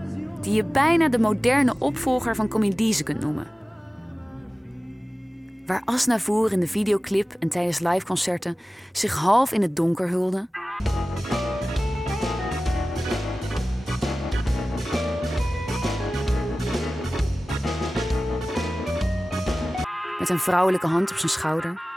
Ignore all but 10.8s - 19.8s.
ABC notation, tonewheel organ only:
X:1
M:4/4
L:1/16
Q:"Swing" 1/4=133
K:Bmix
V:1 name="Tonewheel organ"
z2 [EG] [^A,CEG] z2 [EG] [A,CEG] z2 [A,CEG] z3 [A,CEG] z | z2 [FG] [B,=DFG] z2 [FB] [B,DFG] z2 [B,DFG] z3 [B,DFG] z | z2 [FA] [CDFA] z2 [FA] [CDFA] z2 [B,=DFG] z3 [B,DFG] z | z2 [FA] [CDFA] z2 [FA] [CDFA] z2 [CEG^A] z3 [CEGA] z |
z2 [FA] [CDFA] z2 [FG] [CDFA] z2 [CDFG] z3 [CDFA] z |]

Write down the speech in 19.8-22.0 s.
met een vrouwelijke hand op zijn schouder,